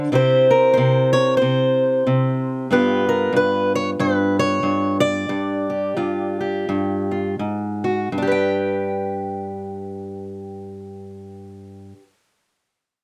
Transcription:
Already playing: D3 D4 C5
0.12 C3 C4 E4 G4 C5
0.51 A#4
0.74 C3 C5
1.13 C#5
1.37 C5
1.42 C3
2.07 C3
2.71 G2 B3 F4 G4 B4
3.09 A#4
3.33 G2 B4
3.75 C#5
3.99 G2 B4
4.39 C#5
4.63 G2
5.00 D5
5.29 G2
5.70 G4
5.97 G2 F4
6.41 G4
6.69 G2
7.11 F4
7.39 G#2
7.84 F#4
8.12 G2
8.18 D4
8.22 G4
8.27 B4
8.32 G5

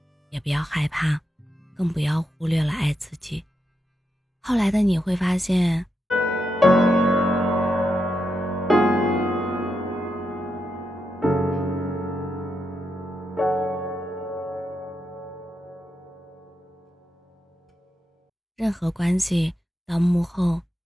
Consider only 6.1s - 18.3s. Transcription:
Already playing: F#1 F#2 A3 C#4 F#4 A4 B4
6.62 F#1 F#2 C#5
8.70 G#3 B3 F4 G#4
11.22 F#2 C#3 A4
13.37 A4 C#5 F#5

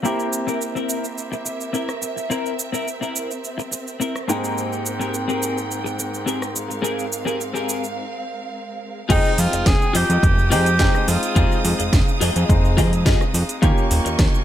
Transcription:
0.03 A#3 C4 E4 G4 A#4 E5, cabasa
0.20 cabasa
0.33 cabasa
0.47 C4 E4 A#4, cabasa
0.62 cabasa
0.75 C4 E4 A#4, cabasa
0.89 cabasa
1.04 cabasa
1.18 cabasa
1.32 muted clean electric guitar stroke, cabasa
1.45 muted clean electric guitar stroke, cabasa
1.61 cabasa
1.73 C4 E4 A#4, cabasa
1.89 cross-stick, cabasa
2.02 muted clean electric guitar stroke, cabasa
2.16 muted clean electric guitar stroke, cabasa
2.30 C4 E4 A#4, cabasa
2.46 cabasa
2.59 cabasa
2.72 C4 E4 A#4, cabasa
2.88 cabasa
3.01 C4 E4 A#4, cabasa
3.16 cabasa
3.31 cabasa
3.44 cabasa
3.58 muted clean electric guitar stroke, cabasa
3.71 muted clean electric guitar stroke, cabasa
3.87 cabasa
4.00 C4 E4 A#4, cabasa
4.16 cross-stick, cabasa
4.28 G#2 G#3 A#3 C4 D#4 G4 G#4 A#4 G5, cabasa
4.44 cabasa
4.58 cabasa
4.73 cabasa
4.86 cabasa
4.99 C4 G4 G#4 A#4, cabasa
5.14 cabasa
5.28 C4 G4 G#4 A#4, cabasa
5.43 cabasa
5.58 cabasa
5.71 cabasa
5.84 muted clean electric guitar stroke, cabasa
5.98 muted clean electric guitar stroke, cabasa
6.14 cabasa
6.26 C4 G4 G#4 A#4, cabasa
6.42 cross-stick, cabasa
6.54 F5, muted clean electric guitar stroke, cabasa
6.68 muted clean electric guitar stroke, cabasa
6.82 C4 G4 G#4 A#4, cabasa
6.99 cabasa
7.12 cabasa
7.25 C4 G4 G#4 A#4, cabasa
7.41 cabasa
7.54 C4 G4 G#4 A#4, cabasa
7.69 cabasa
7.84 cabasa
9.09 F1 G#3 C4 D#4 F4 G4 G#4 D#5 G5 D#6, kick, closed hi-hat, crash, cabasa
9.25 cabasa
9.38 F2 F4, open hi-hat, cabasa
9.52 F1, muted clean electric guitar stroke, closed hi-hat, cabasa
9.66 F1 G#4, muted clean electric guitar stroke, kick, snare, closed hi-hat, cabasa
9.82 cabasa
9.93 F2 F4 G4 G#4 D#5, open hi-hat, cabasa
10.10 F2, closed hi-hat, cabasa
10.23 F1, kick, closed hi-hat, cabasa
10.38 cabasa
10.50 F2 G#3 C4 D#4 F4 G4 G#4 D#5, cross-stick, open hi-hat, cabasa
10.66 closed hi-hat, cabasa
10.79 F1 G#3 C4 D#4 F4 G4 G#4 D#5 G5, kick, snare, closed hi-hat, cabasa
10.95 cross-stick, cabasa
11.07 F2 F4, muted clean electric guitar stroke, open hi-hat, cabasa
11.23 closed hi-hat, cabasa
11.35 F1 G#3 C4 D#4 F4 G4 G#4 D#5 F5, kick, closed hi-hat, cabasa
11.52 cabasa
11.65 F2, open hi-hat, cabasa
11.79 F1, muted clean electric guitar stroke, closed hi-hat, cabasa
11.92 F1, muted clean electric guitar stroke, kick, snare, closed hi-hat, cabasa
12.08 cabasa
12.21 F2 F4 G4 G#4 D#5, open hi-hat, cabasa
12.36 F2, closed hi-hat, cabasa
12.49 F1 G#3 C4 D#4, kick, closed hi-hat, cabasa
12.65 cabasa
12.77 F2 F4 G4 G#4 D#5, kick, cross-stick, open hi-hat, cabasa
12.93 closed hi-hat, cabasa
13.05 F1 F4 G4 G#4 D#5, kick, snare, closed hi-hat, cabasa
13.21 cross-stick, cabasa
13.34 F2, muted clean electric guitar stroke, open hi-hat, cabasa
13.49 closed hi-hat, cabasa
13.62 D#2 A#3 C#4 D#4 F4 G4 A#4 C#5 D#5 C#6, kick, closed hi-hat, cabasa
13.78 cabasa
13.91 D#1, open hi-hat, cabasa
14.05 D#2, muted clean electric guitar stroke, closed hi-hat, cabasa
14.18 D#2, muted clean electric guitar stroke, kick, snare, closed hi-hat, cabasa
14.35 cabasa

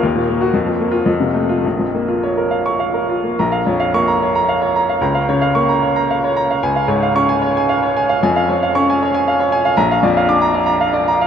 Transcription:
0.03 D#2
0.16 A#2
0.29 A#3
0.41 F#4
0.54 F2
0.66 F3
0.81 A#3
0.91 F4
1.06 F2
1.20 C3
1.34 A3
1.49 F4
1.64 A#1
1.79 F2
1.95 A#3
2.08 F4
2.23 C#5
2.37 A#4
2.51 F5
2.66 C#6
2.80 F5
2.94 A#4
3.09 F4
3.24 A#3
3.39 A#1 A#5
3.52 F5
3.66 F2 C#5
3.80 F5
3.94 A#3 C#6
4.08 A#5
4.22 C#5
4.35 A#5
4.49 F5
4.62 C#5
4.76 A#5
4.89 F5
5.01 C#2 A#5
5.15 F5
5.29 C#3 C#5
5.41 F5
5.55 A#3 C#6
5.69 A#5
5.83 C#5
5.96 A#5
6.10 F5
6.24 C#5
6.36 A#5
6.50 F5
6.63 C#2 G#5
6.76 F5
6.88 G#2 C#5
7.03 F5
7.15 C#4 C#6
7.29 G#5
7.42 C#5
7.57 G#5
7.69 F5
7.83 C#5
7.96 G#5
8.09 F5
8.23 F2 G#5
8.36 F5
8.49 F3 C#5
8.63 F5
8.75 C#4 C#6
8.90 G#5
9.03 C#5
9.14 G#5
9.28 F5
9.40 C#5
9.52 G#5
9.65 F5
9.77 A#1 A#5
9.91 F5
10.03 F2 D5
10.17 F5
10.29 D4 D6
10.41 A#5
10.54 D5
10.66 A#5
10.81 F5
10.94 D5
11.08 A#5
11.21 F5

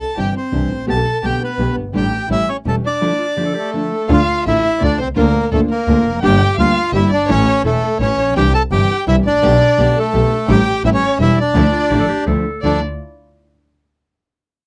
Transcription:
Already playing: A4 A5
0.17 G1 C3 E3 G3 C4 D4 E4 G4 G5
0.36 C4 C5
0.52 C2 C3 E3 G3 C4 D4 E4
0.71 A1
0.87 B1 B2 D3 A3 B3 G4 A4 A5
1.23 B1 B2 D3 A3 B3 G4 G5
1.43 B3 B4
1.58 B1 B2 D3 A3 B3 G4
1.76 G1
1.93 A1 D3 G3 A3 D4 E4 G4
1.97 G5
2.29 A1 E3 G3 A3 C#4 E4 G4 E5
2.49 C#4 C#5
2.65 E1 E3 G3 A3 C#4 E4 G4 A4
2.85 D4 D5
3.01 D3 F3 A3 D4 E4
3.18 F4
3.36 D3 F3 A3 D4 E4 G4
3.44 A4
3.54 G4 A4
3.58 A3
3.72 D3 F3 A3 D4 E4 A4
4.08 D2 D3 A3 D4 F4 F5
4.13 F4
4.45 A1 D3 A3 D4 E4 F4 E5
4.80 D2 D3 A3 D4 F4 D5
4.84 D4
4.99 C2 C4 C5
5.16 D2 D3 A#3 D4 F4 A#4
5.51 D2 D3 A3 A#3 D4 F4 A4
5.70 A#3 A#4
5.87 D2 D3 A#3 D4 F4
6.05 F1
6.22 G1 D3 G3 A#3 D4 G4 G5
6.57 D2 D3 G3 A#3 D4 F4 G4 F5
6.92 G1 D3 G3 A#3 D4 E4 G4 E5
7.10 G1 D4 D5
7.28 A1 E3 A3 C#4 E4 C#5
7.63 E1 E3 A3 C#4 E4 A4
7.99 A1 E3 A3 C#4 E4 C#5
8.18 A#1
8.35 C2 C3 E3 G3 C4 D4 E4 G4 G5
8.55 A4 A5
8.71 G1 C3 E3 G3 C4 D4 E4 G4 G5
9.07 C2 C3 E3 G3 C4 D4 E4 E5
9.25 A1 D4 D5
9.42 B1 B2 D3 A3 B3 G4
9.77 B1 B2 D3 A3 B3 G4
9.96 A3 A4
10.13 B1 B2 D3 A3 B3 G4
10.48 A1 D3 G3 A3 D4 E4 G4 G5
10.84 A1 E3 G3 A3 C#4 E4 G4 E5
10.94 C#4 C#5
11.19 E1 E3 G3 A3 C#4 E4 G4 E5
11.38 D4 D5
11.54 D2 D3 F3 A3 D4 E4
11.72 F4
11.90 A1 D3 F3 A3 D4 E4 G4
11.99 A4
12.08 G4
12.26 D2 D3 F3 A3 D4 E4 A4
12.62 D2 D3 F3 A3 D4 E4 F4 A4 D5

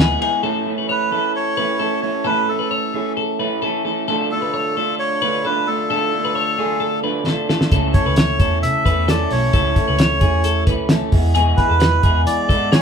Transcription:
Already playing: D2 E3 G#3 B3 E4
0.00 G#4
0.20 E3 G#3 B3 E4 G#4, ride
0.43 A2 E3 A3 C#4 E4 A4
0.66 E3 A3 C#4 E4
0.78 B4
0.89 B4 C#5
1.11 E3 A3 C#4 E4 A4
1.36 C#5
1.57 E3 A3 C#4 E4 B4
1.79 E3 A3 C#4 E4 A4
2.02 E3 A3 C#4 E4 C#5
2.25 A2 E3 A3 C#4 E4 A4 B4
2.48 E3 A3 C#4 E4 A4
2.59 B4
2.71 C#5
2.94 E3 A3 C#4 E4 G#4
3.17 A4
3.39 E3 A3 C#4 E4 B4
3.62 E3 A3 C#4 E4 A4
3.85 E3 A3 C#4 E4 A4
4.08 D3 A3 D4 F4 A4
4.31 D3 A3 D4 F4 A4
4.42 B4
4.54 C#5
4.77 D3 A3 D4 F4 A4
4.99 C#5
5.22 D3 A3 D4 F4 B4
5.45 D3 A3 D4 F4 A4 B4
5.67 D3 A3 D4 F4 A4
5.90 D3 A3 D4 F4 A4
6.13 D3 A3 D4 F4
6.25 B4
6.35 C#5
6.58 D3 A3 D4 F4 G#4
6.80 A4
7.03 D3 A3 D4 F4 B4
7.25 D3 A3 D4 F4 A4, snare
7.48 D3 A3 D4 F4 A4, snare
7.61 snare
7.71 C#2 C#3 E3 A3 C#4 E4 A4, kick, closed hi-hat
7.94 E3 A3 C#4 E4 C#5, kick, closed hi-hat
8.06 C#2 B4
8.16 C#5, snare, closed hi-hat
8.40 E2 E3 A3 C#4 E4 A4, kick, closed hi-hat
8.62 C#3 E5, closed hi-hat
8.85 E2 E3 A3 C#4 E4 B4, kick, closed hi-hat
9.08 E3 A3 C#4 E4 A4 D5, snare, closed hi-hat
9.31 B1 E3 A3 C#4 E4 C#5, open hi-hat
9.53 C#2 C#3 E3 A3 C#4 E4 A4, kick, closed hi-hat
9.76 E3 A3 C#4 E4, kick, closed hi-hat
9.88 C#2 B4
9.98 C#5, snare, closed hi-hat
10.21 E2 E3 A3 C#4 E4 G#4, kick, closed hi-hat
10.44 A4, closed hi-hat
10.67 C#2 E3 A3 C#4 E4 B4, kick, closed hi-hat
10.89 E3 A3 C#4 E4 A4, snare, closed hi-hat
11.12 E2 E3 G#3 B3 E4 G#4, kick, open hi-hat
11.35 E2 B2 E3 G#3 B3 E4 G#4, closed hi-hat
11.57 E3 G#3 B3 E4 B4, kick, closed hi-hat
11.69 E2 A4
11.80 B4, snare, closed hi-hat
12.03 E2 E3 G#3 B3 E4 G#4, kick, closed hi-hat
12.25 E3 D5, closed hi-hat
12.49 G#2 E3 G#3 B3 E4 A4, kick, closed hi-hat
12.72 E3 G#3 B3 E4 G#4 C#5, snare, closed hi-hat

